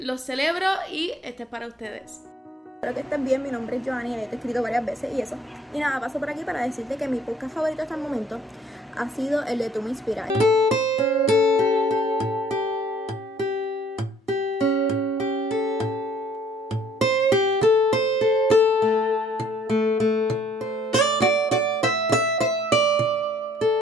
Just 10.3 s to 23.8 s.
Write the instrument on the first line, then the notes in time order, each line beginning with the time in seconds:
steel-string acoustic guitar
Already playing: C#4 G4
10.35 A2
10.40 A4
10.71 C5
10.98 C#4
11.28 A2 A4
11.59 G4
11.91 G4
12.20 A2
12.51 G4
13.09 A2
13.39 G4
13.98 A2
14.28 G4
14.61 C#4
14.89 A2
15.20 G4
15.51 A4
15.80 A2
16.71 A2
17.01 C5
17.32 G4
17.61 D3 A4
17.93 C5
18.21 A4
18.50 D3 A4
18.82 A3
19.40 D3
19.69 A3
20.00 A3
20.30 D3
20.61 C5
20.93 F#4 D5
21.20 D3 F#4 D5
21.51 F#4 D5
21.83 C5 E5
22.09 D3 E5
22.40 C5 E5
22.72 D5
22.99 D3
23.61 A4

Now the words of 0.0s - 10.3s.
los celebro y este es para ustedes. Espero que estén bien, mi nombre es Joanny, he escrito varias veces y eso. Y nada, paso por aquí para decirte que mi podcast favorito hasta el momento ha sido el de tú me inspiras,